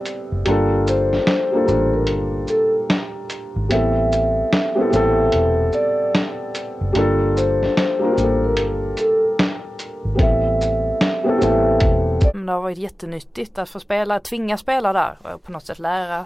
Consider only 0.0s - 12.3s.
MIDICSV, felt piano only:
0, 0, Header, 1, 2, 480
1, 0, Start_track
1, 0, Tempo, 810811
1, 270, Time_signature, 4, 2, 24, 8
1, 7302, End_track
2, 0, Start_track
2, 0, Title_t, "Felt piano"
2, 0, Program_c, 0, 0
2, 0, Control_c, 0, 64, 127
2, 0, Note_on_c, 0, 55, 89
2, 0, Note_on_c, 0, 59, 78
2, 0, Note_on_c, 0, 60, 90
2, 0, Note_on_c, 0, 64, 81
2, 0, Note_on_c, 0, 69, 90
2, 267, Note_off_c, 0, 55, 0
2, 267, Note_on_c, 0, 55, 88
2, 275, Note_on_c, 0, 58, 73
2, 279, Control_c, 0, 64, 0
2, 281, Note_off_c, 0, 69, 0
2, 282, Note_off_c, 0, 59, 0
2, 282, Note_on_c, 0, 62, 81
2, 283, Note_off_c, 0, 64, 0
2, 284, Note_off_c, 0, 60, 0
2, 289, Note_on_c, 0, 65, 77
2, 300, Note_on_c, 0, 69, 90
2, 375, Control_c, 0, 64, 127
2, 847, Note_off_c, 0, 55, 0
2, 851, Note_off_c, 0, 58, 0
2, 855, Note_off_c, 0, 62, 0
2, 858, Note_off_c, 0, 65, 0
2, 864, Note_off_c, 0, 69, 0
2, 896, Note_on_c, 0, 55, 68
2, 904, Note_on_c, 0, 58, 72
2, 910, Note_on_c, 0, 62, 71
2, 920, Note_on_c, 0, 65, 65
2, 925, Note_on_c, 0, 69, 81
2, 966, Note_off_c, 0, 55, 0
2, 972, Note_off_c, 0, 58, 0
2, 974, Note_on_c, 0, 55, 72
2, 981, Note_off_c, 0, 62, 0
2, 981, Note_on_c, 0, 58, 72
2, 987, Note_off_c, 0, 65, 0
2, 990, Note_on_c, 0, 62, 65
2, 995, Note_off_c, 0, 69, 0
2, 996, Note_on_c, 0, 65, 71
2, 1005, Note_on_c, 0, 69, 80
2, 1893, Note_off_c, 0, 55, 0
2, 1896, Note_off_c, 0, 58, 0
2, 1900, Note_off_c, 0, 62, 0
2, 1904, Note_off_c, 0, 65, 0
2, 1908, Note_off_c, 0, 69, 0
2, 2185, Note_on_c, 0, 55, 70
2, 2190, Note_on_c, 0, 59, 63
2, 2198, Control_c, 0, 64, 0
2, 2198, Note_on_c, 0, 60, 64
2, 2206, Note_on_c, 0, 64, 65
2, 2216, Note_on_c, 0, 69, 76
2, 2306, Control_c, 0, 64, 127
2, 2766, Note_off_c, 0, 55, 0
2, 2769, Note_off_c, 0, 59, 0
2, 2773, Note_off_c, 0, 60, 0
2, 2777, Note_off_c, 0, 64, 0
2, 2781, Note_off_c, 0, 69, 0
2, 2813, Note_on_c, 0, 55, 91
2, 2820, Note_on_c, 0, 59, 81
2, 2830, Note_on_c, 0, 60, 82
2, 2840, Note_on_c, 0, 64, 83
2, 2846, Note_on_c, 0, 69, 91
2, 2893, Note_off_c, 0, 55, 0
2, 2902, Note_off_c, 0, 59, 0
2, 2902, Note_on_c, 0, 55, 101
2, 2908, Note_off_c, 0, 60, 0
2, 2911, Note_on_c, 0, 59, 82
2, 2912, Note_off_c, 0, 64, 0
2, 2916, Note_off_c, 0, 69, 0
2, 2917, Note_on_c, 0, 60, 88
2, 2925, Note_on_c, 0, 64, 85
2, 2932, Note_on_c, 0, 69, 109
2, 3817, Note_off_c, 0, 55, 0
2, 3821, Note_off_c, 0, 59, 0
2, 3824, Note_off_c, 0, 60, 0
2, 3828, Note_off_c, 0, 64, 0
2, 3832, Note_off_c, 0, 69, 0
2, 4102, Note_on_c, 0, 55, 91
2, 4110, Note_on_c, 0, 58, 72
2, 4118, Control_c, 0, 64, 0
2, 4119, Note_on_c, 0, 62, 83
2, 4127, Note_on_c, 0, 65, 75
2, 4135, Note_on_c, 0, 69, 98
2, 4238, Control_c, 0, 64, 127
2, 4685, Note_off_c, 0, 55, 0
2, 4689, Note_off_c, 0, 58, 0
2, 4693, Note_off_c, 0, 62, 0
2, 4697, Note_off_c, 0, 65, 0
2, 4701, Note_off_c, 0, 69, 0
2, 4731, Note_on_c, 0, 55, 81
2, 4740, Note_on_c, 0, 58, 69
2, 4748, Note_on_c, 0, 62, 65
2, 4757, Note_on_c, 0, 65, 71
2, 4763, Note_on_c, 0, 70, 89
2, 4798, Note_off_c, 0, 55, 0
2, 4805, Note_off_c, 0, 58, 0
2, 4806, Note_on_c, 0, 55, 76
2, 4812, Note_off_c, 0, 62, 0
2, 4814, Note_on_c, 0, 58, 67
2, 4821, Note_on_c, 0, 62, 65
2, 4823, Note_off_c, 0, 65, 0
2, 4831, Note_on_c, 0, 65, 66
2, 4834, Note_off_c, 0, 70, 0
2, 4837, Note_on_c, 0, 67, 72
2, 4878, Note_on_c, 0, 69, 78
2, 4882, Note_off_c, 0, 67, 0
2, 5729, Note_off_c, 0, 55, 0
2, 5733, Note_off_c, 0, 58, 0
2, 5736, Note_off_c, 0, 62, 0
2, 5741, Note_off_c, 0, 65, 0
2, 5764, Note_off_c, 0, 69, 0
2, 6008, Note_on_c, 0, 55, 69
2, 6013, Note_on_c, 0, 59, 62
2, 6021, Note_on_c, 0, 60, 59
2, 6030, Note_on_c, 0, 64, 63
2, 6037, Note_on_c, 0, 69, 70
2, 6038, Control_c, 0, 64, 0
2, 6144, Control_c, 0, 64, 127
2, 6598, Note_off_c, 0, 55, 0
2, 6600, Note_off_c, 0, 59, 0
2, 6604, Note_off_c, 0, 60, 0
2, 6609, Note_off_c, 0, 64, 0
2, 6612, Note_off_c, 0, 69, 0
2, 6651, Note_on_c, 0, 55, 84
2, 6658, Note_on_c, 0, 59, 83
2, 6668, Note_on_c, 0, 60, 79
2, 6676, Note_on_c, 0, 64, 82
2, 6683, Note_on_c, 0, 69, 98
2, 6728, Note_off_c, 0, 55, 0
2, 6736, Note_off_c, 0, 59, 0
2, 6737, Note_on_c, 0, 55, 93
2, 6743, Note_off_c, 0, 60, 0
2, 6745, Note_on_c, 0, 59, 81
2, 6751, Note_off_c, 0, 64, 0
2, 6752, Note_on_c, 0, 60, 85
2, 6754, Note_off_c, 0, 69, 0
2, 6760, Note_on_c, 0, 64, 79
2, 6767, Note_on_c, 0, 69, 95
2, 7302, Note_off_c, 0, 55, 0
2, 7302, Note_off_c, 0, 59, 0
2, 7302, Note_off_c, 0, 60, 0
2, 7302, Note_off_c, 0, 64, 0
2, 7302, Note_off_c, 0, 69, 0
2, 7302, End_track
0, 0, End_of_file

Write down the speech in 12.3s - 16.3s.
men det har varit jättenyttigt att få spela, tvinga spela där och på något sätt lära